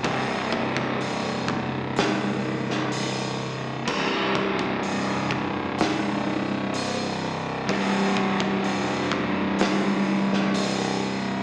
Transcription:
<<
  \new Staff \with { instrumentName = "Distorted electric guitar" } { \clef bass \time 4/4 \key c \minor \tempo 4 = 63 <c, g, c>1 | <c, g, c>1 | <c, g, c>1 | }
  \new Staff \with { instrumentName = "Fingered electric bass" } { \clef bass \time 4/4 \key c \minor c,,4 f,,4 g,,4 ees,,4 | c,,4 f,,4 ees,,4 c,,4 | c,,4 f,,4 g,,4 ees,,4 | }
  \new DrumStaff \with { instrumentName = "Drums" } \drummode { \time 4/4 <hho bd>8 bd16 bd16 hho8 bd8 <hho sn>8. sn16 hho4 | <cymc bd>8 bd16 bd16 hho8 bd8 <hho sn>4 hho4 | <hho bd>8 bd16 bd16 hho8 bd8 <hho sn>8. sn16 hho4 | }
>>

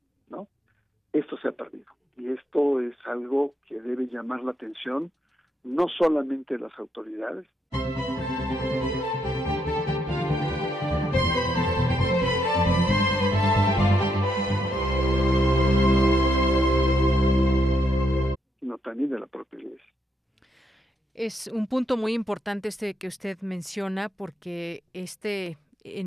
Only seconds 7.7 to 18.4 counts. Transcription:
<<
  \new Staff \with { instrumentName = "Violin section" } { \time 4/4 \key c \major \tempo 4 = 136 c'''8 b''8 a''8. g''16 c'''8 b''8 a''8 g''8 | g''8 a''8 g''8 f''8 g''4. r8 | c'''8 b''8 a''8. g''16 c'''8 b''8 a''8 b''8 | c'''8. b''16 a''8. g''16 f''8 g''8 b''4 |
c'''1~ | c'''1 | }
  \new Staff \with { instrumentName = "Viola section" } { \time 4/4 \key c \major e''4 c''4 a'2 | g'2 b'4 d''4 | c''2 a'4 d''4 | c''4 e''4 d''4 b'8 r8 |
<g e'>1~ | <g e'>1 | }
  \new Staff \with { instrumentName = "Violin section" } { \time 4/4 \key c \major c''8 b'8 a'8. g'16 c''8 b'8 a'8 g'8 | g'8 a'8 g'8 f'8 g'4. r8 | c''8 b'8 a'8. g'16 c''8 b'8 a'8 b'8 | c''8. b'16 a'8. g'16 f'8 g'8 b'4 |
c''1~ | c''1 | }
  \new Staff \with { instrumentName = "Cello section" } { \clef bass \time 4/4 \key c \major c16 c16 c16 c16 c16 c16 c16 c16 c16 c16 c16 c16 r16 c16 c16 c16 | d16 d16 d16 d16 d16 d16 d16 d16 d16 d16 d16 d16 r16 d16 d16 d16 | e,16 e,16 e,16 e,16 e,16 e,16 e,16 e,16 f,16 f,16 f,16 f,16 r16 f,16 f,16 f,16 | g,16 g,16 g,16 g,16 g,16 g,16 g,16 g,16 g,16 g,16 g,16 g,16 r16 g,16 g,16 g,16 |
c,1~ | c,1 | }
  \new Staff \with { instrumentName = "Double bass section" } { \clef bass \time 4/4 \key c \major c,16 r16 c,16 r16 c,16 r16 c,16 r16 c,16 r16 c,16 r8. c,16 r16 | d,16 r16 d,16 r16 d,16 r16 d,16 r16 d,16 r16 d,16 r8. d,16 r16 | e,,16 r16 e,,16 r16 e,,16 r16 e,,16 r16 f,,16 r16 f,,16 r8. f,,16 r16 | g,,16 r16 g,,16 r16 g,,16 r16 g,,16 r16 g,,16 r16 g,,16 r8. g,,16 r16 |
c,1~ | c,1 | }
>>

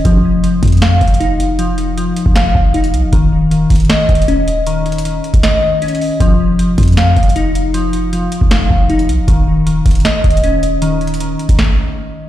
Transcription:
<<
  \new Staff \with { instrumentName = "Synth keys" } { \clef bass \time 4/4 \key des \lydian \tempo 4 = 156 f4 f4 f''4 ees'4 | f4 f4 f''4 ees'4 | ees4 ees4 ees''4 des'4 | ees4 ees4 ees''4 des'4 |
f4 f4 f''4 ees'4 | f4 f4 f''4 ees'4 | ees4 ees4 ees''4 des'4 | ees4 ees2. | }
  \new Staff \with { instrumentName = "808-style bass" } { \clef bass \time 4/4 \key des \lydian f,,4. f,4 f,,4.~ | f,,4. r16 f,,8. f,,4 c,16 f,,16 | ees,,4. ees,,8 r8 ees,,4.~ | ees,,4. r16 ees,,16 r2 |
f,,4. f,4 f,,4.~ | f,,4. r16 f,,8. f,,4 c,16 f,,16 | ees,,4. ees,,8 r8 ees,,4.~ | ees,,4. r16 ees,,16 r2 | }
  \new DrumStaff \with { instrumentName = "Drums" } \drummode { \time 4/4 <hh bd>4 hh8 <hh hho bd>32 hh32 hh32 hh32 \tuplet 3/2 { <hh sn>16 r16 r16 <hh bd>16 hh16 hh16 } hh8 hh8 | hh8 hh8 hh8 hh16 bd16 <hh sn>8 bd8 hh16 hh16 hh8 | <hh bd>4 hh8 <hh hho bd>32 hh32 hh32 hh32 \tuplet 3/2 { <hh sn>16 r16 r16 <hh bd>16 hh16 hh16 } hh8 hh8 | \tuplet 3/2 { hh16 r16 r16 hh16 hh16 hh16 } hh8 hh16 <hh bd>16 <hh sn>4 \tuplet 3/2 { hh16 hh16 hh16 hho16 r16 r16 } |
<hh bd>4 hh8 <hh hho bd>32 hh32 hh32 hh32 \tuplet 3/2 { <hh sn>16 r16 r16 <hh bd>16 hh16 hh16 } hh8 hh8 | hh8 hh8 hh8 hh16 bd16 <hh sn>8 bd8 hh16 hh16 hh8 | <hh bd>4 hh8 <hh hho bd>32 hh32 hh32 hh32 \tuplet 3/2 { <hh sn>16 r16 r16 <hh bd>16 hh16 hh16 } hh8 hh8 | \tuplet 3/2 { hh16 r16 r16 hh16 hh16 hh16 } hh8 hh16 <hh bd>16 <bd sn>4 r4 | }
>>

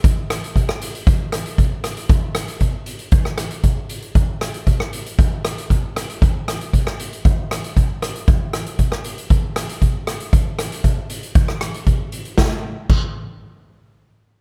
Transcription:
\new DrumStaff \with { instrumentName = "Drums" } \drummode { \time 4/4 \tempo 4 = 117 <hh bd>8 <hh ss>16 hh16 <hh bd>16 ss16 hh16 hh16 <hh bd>8 <hh ss>16 hh16 <hh bd>8 <hh ss>16 hh16 | <hh bd>8 <hh ss>16 hh16 <hh bd>8 hh16 hh16 <hh bd>16 ss16 <hh ss>16 hh16 <hh bd>8 hh16 hh16 | <hh bd>8 <hh ss>16 hh16 <hh bd>16 ss16 hh16 hh16 <hh bd>8 <hh ss>16 hh16 <hh bd>8 <hh ss>16 hh16 | <hh bd>8 <hh ss>16 hh16 <hh bd>16 ss16 hh16 hh16 <hh bd>8 <hh ss>16 hh16 <hh bd>8 <hh ss>16 hh16 |
<hh bd>8 <hh ss>16 hh16 <hh bd>16 ss16 hh16 hh16 <hh bd>8 <hh ss>16 hh16 <hh bd>8 <hh ss>16 hh16 | <hh bd>8 <hh ss>16 hh16 <hh bd>8 hh16 hh16 <hh bd>16 ss16 <hh ss>16 hh16 <hh bd>8 hh16 hh16 | <bd sn>4 <cymc bd>4 r4 r4 | }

